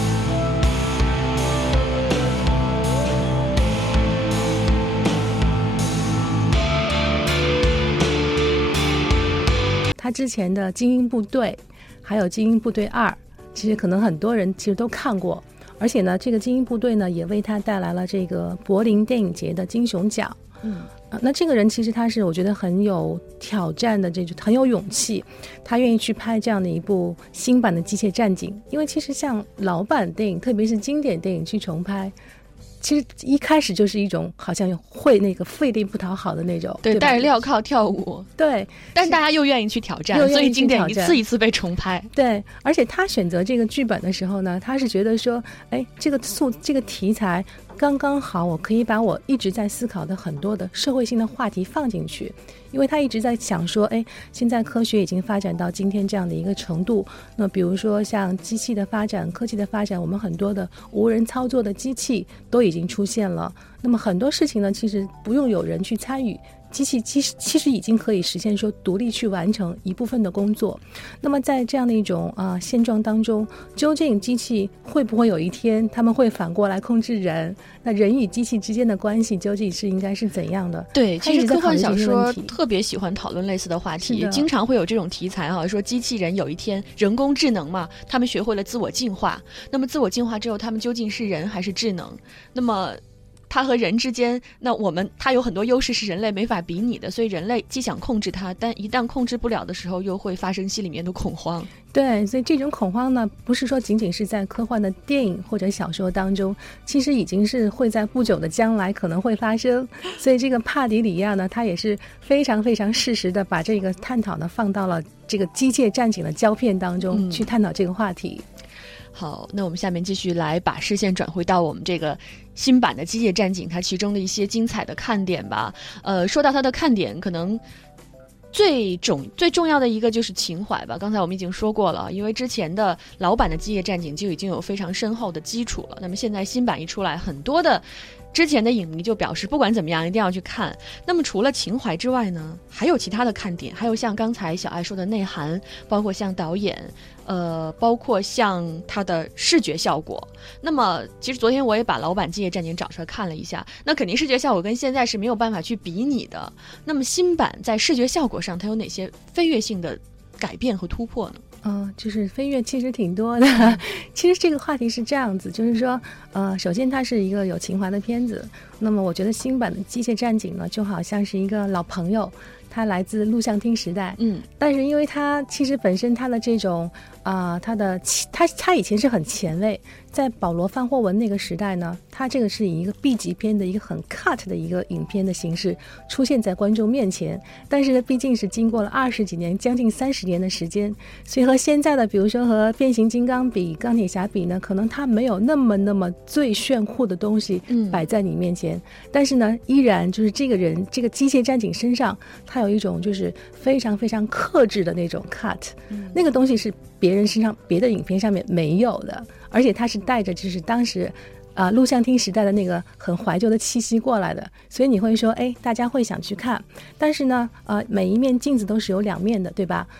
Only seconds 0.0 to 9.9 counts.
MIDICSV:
0, 0, Header, 1, 8, 480
1, 0, Start_track
1, 0, Tempo, 737101
1, 412, Time_signature, 4, 2, 24, 8
1, 6459, End_track
2, 0, Start_track
2, 0, Title_t, "Ambient pad"
2, 0, Program_c, 0, 92
2, 0, Note_on_c, 0, 69, 78
2, 0, Note_on_c, 0, 79, 69
2, 0, Note_on_c, 0, 81, 84
2, 388, Note_off_c, 0, 69, 0
2, 388, Note_off_c, 0, 81, 0
2, 394, Note_off_c, 0, 79, 0
2, 411, Note_on_c, 0, 69, 83
2, 411, Note_on_c, 0, 81, 91
2, 413, Note_on_c, 0, 76, 77
2, 2314, Note_off_c, 0, 69, 0
2, 2315, Note_off_c, 0, 76, 0
2, 2333, Note_on_c, 0, 79, 76
2, 2337, Note_on_c, 0, 69, 76
2, 4228, Note_off_c, 0, 81, 0
2, 4235, Note_off_c, 0, 79, 0
2, 4237, Note_off_c, 0, 69, 0
2, 4248, Note_on_c, 0, 65, 76
2, 4249, Note_on_c, 0, 86, 94
2, 4250, Note_on_c, 0, 69, 83
2, 6151, Note_off_c, 0, 65, 0
2, 6151, Note_off_c, 0, 69, 0
2, 6168, Note_on_c, 0, 71, 81
2, 6168, Note_on_c, 0, 79, 76
2, 6459, Note_off_c, 0, 71, 0
2, 6459, Note_off_c, 0, 79, 0
2, 6459, Note_off_c, 0, 86, 0
2, 6459, End_track
3, 0, Start_track
3, 0, Title_t, "Soft synth lead"
3, 0, Program_c, 1, 80
3, 167, Note_on_c, 1, 76, 118
3, 624, Note_off_c, 1, 76, 0
3, 886, Note_on_c, 1, 74, 104
3, 1128, Note_on_c, 1, 72, 96
3, 1138, Note_off_c, 1, 74, 0
3, 1361, Note_on_c, 1, 71, 100
3, 1371, Note_off_c, 1, 72, 0
3, 1607, Note_on_c, 1, 69, 91
3, 1617, Note_off_c, 1, 71, 0
3, 1847, Note_on_c, 1, 74, 102
3, 1857, Note_off_c, 1, 69, 0
3, 2338, Note_on_c, 1, 72, 103
3, 2348, Note_off_c, 1, 74, 0
3, 3777, Note_off_c, 1, 72, 0
3, 4252, Note_on_c, 1, 76, 118
3, 4484, Note_on_c, 1, 74, 101
3, 4494, Note_off_c, 1, 76, 0
3, 4729, Note_on_c, 1, 71, 108
3, 4738, Note_off_c, 1, 74, 0
3, 5212, Note_on_c, 1, 69, 106
3, 5222, Note_off_c, 1, 71, 0
3, 5680, Note_on_c, 1, 67, 89
3, 5689, Note_off_c, 1, 69, 0
3, 5927, Note_on_c, 1, 69, 98
3, 5937, Note_off_c, 1, 67, 0
3, 6172, Note_on_c, 1, 71, 114
3, 6182, Note_off_c, 1, 69, 0
3, 6459, Note_off_c, 1, 71, 0
3, 6459, End_track
4, 0, Start_track
4, 0, Title_t, "Clean electric guitar"
4, 0, Program_c, 2, 27
4, 0, Note_on_c, 2, 52, 67
4, 0, Note_on_c, 2, 57, 70
4, 0, Note_on_c, 2, 60, 65
4, 177, Note_off_c, 2, 52, 0
4, 180, Note_on_c, 2, 52, 66
4, 421, Note_off_c, 2, 52, 0
4, 424, Note_on_c, 2, 52, 69
4, 656, Note_off_c, 2, 57, 0
4, 659, Note_on_c, 2, 57, 65
4, 897, Note_off_c, 2, 52, 0
4, 905, Note_on_c, 2, 52, 67
4, 1134, Note_off_c, 2, 60, 0
4, 1137, Note_on_c, 2, 60, 70
4, 1373, Note_off_c, 2, 57, 0
4, 1375, Note_on_c, 2, 57, 71
4, 1606, Note_off_c, 2, 52, 0
4, 1614, Note_on_c, 2, 52, 70
4, 1854, Note_off_c, 2, 57, 0
4, 1857, Note_on_c, 2, 57, 70
4, 2085, Note_off_c, 2, 52, 0
4, 2093, Note_on_c, 2, 52, 67
4, 2325, Note_off_c, 2, 52, 0
4, 2333, Note_on_c, 2, 52, 79
4, 2336, Note_off_c, 2, 60, 0
4, 2572, Note_off_c, 2, 57, 0
4, 2575, Note_on_c, 2, 57, 66
4, 2805, Note_off_c, 2, 52, 0
4, 2813, Note_on_c, 2, 52, 70
4, 3057, Note_on_c, 2, 60, 63
4, 3291, Note_off_c, 2, 57, 0
4, 3299, Note_on_c, 2, 57, 66
4, 3535, Note_off_c, 2, 52, 0
4, 3543, Note_on_c, 2, 52, 66
4, 3775, Note_off_c, 2, 57, 0
4, 3783, Note_on_c, 2, 57, 65
4, 4007, Note_off_c, 2, 52, 0
4, 4015, Note_on_c, 2, 52, 64
4, 4250, Note_off_c, 2, 52, 0
4, 4252, Note_on_c, 2, 53, 78
4, 4256, Note_off_c, 2, 60, 0
4, 4259, Note_off_c, 2, 57, 0
4, 4498, Note_on_c, 2, 57, 72
4, 4738, Note_on_c, 2, 65, 82
4, 4983, Note_on_c, 2, 62, 72
4, 5212, Note_off_c, 2, 53, 0
4, 5219, Note_on_c, 2, 53, 73
4, 5453, Note_off_c, 2, 57, 0
4, 5461, Note_on_c, 2, 57, 67
4, 5683, Note_off_c, 2, 53, 0
4, 5691, Note_on_c, 2, 53, 65
4, 5926, Note_off_c, 2, 57, 0
4, 5933, Note_on_c, 2, 57, 67
4, 5935, Note_off_c, 2, 65, 0
4, 6166, Note_off_c, 2, 57, 0
4, 6168, Note_on_c, 2, 59, 80
4, 6172, Note_off_c, 2, 53, 0
4, 6177, Note_off_c, 2, 62, 0
4, 6402, Note_off_c, 2, 59, 0
4, 6410, Note_on_c, 2, 59, 69
4, 6459, Note_off_c, 2, 59, 0
4, 6459, End_track
5, 0, Start_track
5, 0, Title_t, "Distorted electric guitar"
5, 0, Program_c, 3, 30
5, 4489, Note_on_c, 3, 62, 61
5, 4508, Note_on_c, 3, 57, 57
5, 4736, Note_off_c, 3, 57, 0
5, 4749, Note_off_c, 3, 62, 0
5, 4976, Note_on_c, 3, 62, 74
5, 4996, Note_on_c, 3, 57, 63
5, 5219, Note_off_c, 3, 57, 0
5, 5227, Note_off_c, 3, 62, 0
5, 5933, Note_on_c, 3, 62, 78
5, 5954, Note_on_c, 3, 57, 59
5, 6159, Note_off_c, 3, 62, 0
5, 6169, Note_off_c, 3, 57, 0
5, 6407, Note_on_c, 3, 55, 71
5, 6426, Note_on_c, 3, 50, 55
5, 6459, Note_off_c, 3, 50, 0
5, 6459, Note_off_c, 3, 55, 0
5, 6459, End_track
6, 0, Start_track
6, 0, Title_t, "Overdriven electric guitar"
6, 0, Program_c, 4, 29
6, 0, Note_on_c, 4, 45, 86
6, 0, Note_on_c, 4, 52, 82
6, 0, Note_on_c, 4, 57, 89
6, 0, Note_on_c, 4, 60, 93
6, 0, Note_on_c, 4, 64, 98
6, 394, Note_off_c, 4, 45, 0
6, 408, Note_on_c, 4, 48, 90
6, 411, Note_off_c, 4, 52, 0
6, 414, Note_on_c, 4, 52, 88
6, 416, Note_off_c, 4, 57, 0
6, 419, Note_on_c, 4, 55, 89
6, 424, Note_off_c, 4, 60, 0
6, 425, Note_off_c, 4, 64, 0
6, 426, Note_on_c, 4, 60, 88
6, 427, Note_on_c, 4, 64, 94
6, 2318, Note_off_c, 4, 48, 0
6, 2320, Note_off_c, 4, 52, 0
6, 2322, Note_on_c, 4, 45, 81
6, 2323, Note_off_c, 4, 55, 0
6, 2327, Note_off_c, 4, 60, 0
6, 2327, Note_off_c, 4, 64, 0
6, 2328, Note_on_c, 4, 52, 86
6, 2331, Note_on_c, 4, 57, 77
6, 2337, Note_on_c, 4, 60, 88
6, 2341, Note_on_c, 4, 64, 88
6, 4234, Note_off_c, 4, 45, 0
6, 4237, Note_off_c, 4, 52, 0
6, 4238, Note_off_c, 4, 57, 0
6, 4242, Note_off_c, 4, 60, 0
6, 4244, Note_off_c, 4, 64, 0
6, 4252, Note_on_c, 4, 50, 96
6, 4256, Note_on_c, 4, 53, 91
6, 4264, Note_on_c, 4, 57, 100
6, 4270, Note_on_c, 4, 62, 99
6, 4721, Note_off_c, 4, 50, 0
6, 4727, Note_off_c, 4, 53, 0
6, 4729, Note_on_c, 4, 50, 84
6, 4734, Note_off_c, 4, 57, 0
6, 4734, Note_on_c, 4, 53, 78
6, 4741, Note_on_c, 4, 57, 85
6, 4747, Note_off_c, 4, 62, 0
6, 4749, Note_on_c, 4, 62, 92
6, 5199, Note_off_c, 4, 50, 0
6, 5207, Note_on_c, 4, 50, 98
6, 5209, Note_off_c, 4, 53, 0
6, 5213, Note_off_c, 4, 57, 0
6, 5217, Note_off_c, 4, 62, 0
6, 5217, Note_on_c, 4, 53, 100
6, 5221, Note_on_c, 4, 57, 99
6, 5225, Note_on_c, 4, 62, 98
6, 5451, Note_off_c, 4, 62, 0
6, 5458, Note_on_c, 4, 62, 75
6, 5461, Note_off_c, 4, 57, 0
6, 5469, Note_off_c, 4, 53, 0
6, 5469, Note_on_c, 4, 57, 71
6, 5477, Note_on_c, 4, 53, 59
6, 5686, Note_off_c, 4, 50, 0
6, 5694, Note_on_c, 4, 50, 71
6, 5696, Note_off_c, 4, 53, 0
6, 5698, Note_off_c, 4, 57, 0
6, 5704, Note_on_c, 4, 53, 66
6, 5706, Note_off_c, 4, 62, 0
6, 5706, Note_on_c, 4, 57, 78
6, 5713, Note_on_c, 4, 62, 73
6, 6159, Note_off_c, 4, 50, 0
6, 6164, Note_off_c, 4, 53, 0
6, 6165, Note_off_c, 4, 57, 0
6, 6169, Note_off_c, 4, 62, 0
6, 6174, Note_on_c, 4, 43, 92
6, 6181, Note_on_c, 4, 50, 90
6, 6186, Note_on_c, 4, 55, 96
6, 6189, Note_on_c, 4, 59, 95
6, 6192, Note_on_c, 4, 62, 103
6, 6459, Note_off_c, 4, 43, 0
6, 6459, Note_off_c, 4, 50, 0
6, 6459, Note_off_c, 4, 55, 0
6, 6459, Note_off_c, 4, 59, 0
6, 6459, Note_off_c, 4, 62, 0
6, 6459, End_track
7, 0, Start_track
7, 0, Title_t, "Picked electric bass"
7, 0, Program_c, 5, 34
7, 0, Note_on_c, 5, 33, 91
7, 159, Note_off_c, 5, 33, 0
7, 170, Note_on_c, 5, 35, 81
7, 409, Note_off_c, 5, 35, 0
7, 409, Note_on_c, 5, 36, 81
7, 641, Note_off_c, 5, 36, 0
7, 648, Note_on_c, 5, 36, 75
7, 881, Note_off_c, 5, 36, 0
7, 884, Note_on_c, 5, 36, 80
7, 1349, Note_off_c, 5, 36, 0
7, 1367, Note_on_c, 5, 36, 93
7, 1601, Note_off_c, 5, 36, 0
7, 1607, Note_on_c, 5, 36, 85
7, 1840, Note_off_c, 5, 36, 0
7, 1844, Note_on_c, 5, 36, 89
7, 2079, Note_off_c, 5, 36, 0
7, 2090, Note_on_c, 5, 36, 82
7, 2322, Note_off_c, 5, 36, 0
7, 2326, Note_on_c, 5, 33, 87
7, 2560, Note_off_c, 5, 33, 0
7, 2565, Note_on_c, 5, 33, 78
7, 2800, Note_off_c, 5, 33, 0
7, 2811, Note_on_c, 5, 33, 74
7, 3273, Note_off_c, 5, 33, 0
7, 3286, Note_on_c, 5, 33, 89
7, 3521, Note_off_c, 5, 33, 0
7, 3527, Note_on_c, 5, 33, 86
7, 3761, Note_off_c, 5, 33, 0
7, 3772, Note_on_c, 5, 33, 87
7, 4003, Note_off_c, 5, 33, 0
7, 4013, Note_on_c, 5, 33, 76
7, 4244, Note_off_c, 5, 33, 0
7, 4247, Note_on_c, 5, 38, 90
7, 4422, Note_off_c, 5, 38, 0
7, 4493, Note_on_c, 5, 38, 85
7, 4666, Note_off_c, 5, 38, 0
7, 4733, Note_on_c, 5, 38, 78
7, 4906, Note_off_c, 5, 38, 0
7, 4969, Note_on_c, 5, 38, 102
7, 5144, Note_off_c, 5, 38, 0
7, 5207, Note_on_c, 5, 38, 90
7, 5382, Note_off_c, 5, 38, 0
7, 5447, Note_on_c, 5, 38, 90
7, 5622, Note_off_c, 5, 38, 0
7, 5693, Note_on_c, 5, 38, 93
7, 5865, Note_off_c, 5, 38, 0
7, 5931, Note_on_c, 5, 29, 93
7, 6104, Note_off_c, 5, 29, 0
7, 6169, Note_on_c, 5, 31, 93
7, 6343, Note_off_c, 5, 31, 0
7, 6412, Note_on_c, 5, 31, 82
7, 6459, Note_off_c, 5, 31, 0
7, 6459, End_track
8, 0, Start_track
8, 0, Title_t, "Drums"
8, 411, Note_on_c, 9, 36, 104
8, 412, Note_on_c, 9, 46, 56
8, 476, Note_off_c, 9, 36, 0
8, 477, Note_off_c, 9, 46, 0
8, 650, Note_on_c, 9, 36, 86
8, 715, Note_off_c, 9, 36, 0
8, 892, Note_on_c, 9, 46, 54
8, 957, Note_off_c, 9, 46, 0
8, 1129, Note_on_c, 9, 36, 80
8, 1194, Note_off_c, 9, 36, 0
8, 1369, Note_on_c, 9, 46, 53
8, 1374, Note_on_c, 9, 38, 112
8, 1434, Note_off_c, 9, 46, 0
8, 1440, Note_off_c, 9, 38, 0
8, 1608, Note_on_c, 9, 36, 85
8, 1673, Note_off_c, 9, 36, 0
8, 1847, Note_on_c, 9, 46, 52
8, 1912, Note_off_c, 9, 46, 0
8, 1977, Note_on_c, 9, 38, 30
8, 2042, Note_off_c, 9, 38, 0
8, 2324, Note_on_c, 9, 46, 51
8, 2328, Note_on_c, 9, 36, 107
8, 2389, Note_off_c, 9, 46, 0
8, 2393, Note_off_c, 9, 36, 0
8, 2567, Note_on_c, 9, 36, 86
8, 2632, Note_off_c, 9, 36, 0
8, 2806, Note_on_c, 9, 46, 52
8, 2871, Note_off_c, 9, 46, 0
8, 3048, Note_on_c, 9, 36, 86
8, 3113, Note_off_c, 9, 36, 0
8, 3288, Note_on_c, 9, 46, 54
8, 3293, Note_on_c, 9, 38, 103
8, 3353, Note_off_c, 9, 46, 0
8, 3358, Note_off_c, 9, 38, 0
8, 3528, Note_on_c, 9, 36, 83
8, 3593, Note_off_c, 9, 36, 0
8, 3768, Note_on_c, 9, 46, 59
8, 3833, Note_off_c, 9, 46, 0
8, 4249, Note_on_c, 9, 49, 81
8, 4250, Note_on_c, 9, 36, 103
8, 4314, Note_off_c, 9, 49, 0
8, 4315, Note_off_c, 9, 36, 0
8, 4492, Note_on_c, 9, 49, 67
8, 4557, Note_off_c, 9, 49, 0
8, 4733, Note_on_c, 9, 54, 94
8, 4735, Note_on_c, 9, 49, 73
8, 4799, Note_off_c, 9, 54, 0
8, 4801, Note_off_c, 9, 49, 0
8, 4970, Note_on_c, 9, 36, 90
8, 4970, Note_on_c, 9, 49, 61
8, 5035, Note_off_c, 9, 36, 0
8, 5035, Note_off_c, 9, 49, 0
8, 5210, Note_on_c, 9, 49, 80
8, 5216, Note_on_c, 9, 38, 120
8, 5275, Note_off_c, 9, 49, 0
8, 5281, Note_off_c, 9, 38, 0
8, 5452, Note_on_c, 9, 49, 59
8, 5517, Note_off_c, 9, 49, 0
8, 5692, Note_on_c, 9, 54, 94
8, 5694, Note_on_c, 9, 49, 82
8, 5757, Note_off_c, 9, 54, 0
8, 5759, Note_off_c, 9, 49, 0
8, 5930, Note_on_c, 9, 36, 92
8, 5930, Note_on_c, 9, 49, 61
8, 5995, Note_off_c, 9, 36, 0
8, 5995, Note_off_c, 9, 49, 0
8, 6170, Note_on_c, 9, 36, 109
8, 6171, Note_on_c, 9, 49, 82
8, 6235, Note_off_c, 9, 36, 0
8, 6236, Note_off_c, 9, 49, 0
8, 6410, Note_on_c, 9, 49, 65
8, 6459, Note_off_c, 9, 49, 0
8, 6459, End_track
0, 0, End_of_file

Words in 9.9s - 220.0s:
他之前的《精英部队》还有《精英部队二》，其实可能很多人其实都看过。而且呢，这个精英部队呢，也为他带来了这个柏林电影节的金熊奖。嗯，那这个人其实他是我觉得很有挑战的，这就很有勇气，他愿意去拍这样的一部新版的《机械战警》，因为其实像老版电影，特别是经典电影去重拍。其实一开始就是一种好像会那个费力不讨好的那种，对，戴着镣铐跳舞，对，但是大家又愿意去挑战，所以经典一次一次被重拍。对，而且他选择这个剧本的时候呢，他是觉得说，哎，这个素这个题材。刚刚好，我可以把我一直在思考的很多的社会性的话题放进去，因为他一直在想说，哎，现在科学已经发展到今天这样的一个程度，那比如说像机器的发展、科技的发展，我们很多的无人操作的机器都已经出现了，那么很多事情呢，其实不用有人去参与。机器其实其实已经可以实现说独立去完成一部分的工作。那么在这样的一种啊现状当中，究竟机器会不会有一天他们会反过来控制人？那人与机器之间的关系究竟是应该是怎样的？对，其实科幻小说特别喜欢讨论类似的话题，经常会有这种题材哈，说机器人有一天人工智能嘛，他们学会了自我进化，那么自我进化之后，他们究竟是人还是智能？那么。它和人之间，那我们它有很多优势是人类没法比拟的，所以人类既想控制它，但一旦控制不了的时候，又会发生心里面的恐慌。对，所以这种恐慌呢，不是说仅仅是在科幻的电影或者小说当中，其实已经是会在不久的将来可能会发生。所以这个帕迪里亚呢，他也是非常非常适时的把这个探讨呢放到了这个机械战警的胶片当中去探讨这个话题。好，那我们下面继续来把视线转回到我们这个新版的《机械战警》它其中的一些精彩的看点吧。呃，说到它的看点，可能最重最重要的一个就是情怀吧。刚才我们已经说过了，因为之前的老版的《机械战警》就已经有非常深厚的基础了。那么现在新版一出来，很多的。之前的影迷就表示，不管怎么样，一定要去看。那么除了情怀之外呢，还有其他的看点，还有像刚才小爱说的内涵，包括像导演，呃，包括像它的视觉效果。那么其实昨天我也把老版《机械战警》找出来看了一下，那肯定视觉效果跟现在是没有办法去比拟的。那么新版在视觉效果上，它有哪些飞跃性的改变和突破呢？嗯，就是飞跃其实挺多的。其实这个话题是这样子，就是说，呃，首先它是一个有情怀的片子。那么我觉得新版的《机械战警》呢，就好像是一个老朋友。它来自录像厅时代，嗯，但是因为它其实本身它的这种啊，它的它它以前是很前卫，在保罗·范霍文那个时代呢，它这个是以一个 B 级片的一个很 cut 的一个影片的形式 出现在观众面前。但是呢，毕竟是经过了二十几年，将近三十年的时间，所以和现在的，比如说和变形金刚比、钢铁侠比呢，可能它没有那么那么最炫酷的东西摆在你面前。但是呢，依然就是这个人这个机械战警身上，他有。有一种就是非常非常克制的那种 cut，那个东西是别人身上别的影片上面没有的，而且它是带着就是当时啊录像厅时代的那个很怀旧的气息过来的，所以你会说，哎，大家会想去看。但是呢，呃，每一面镜子都是有两面的，对吧？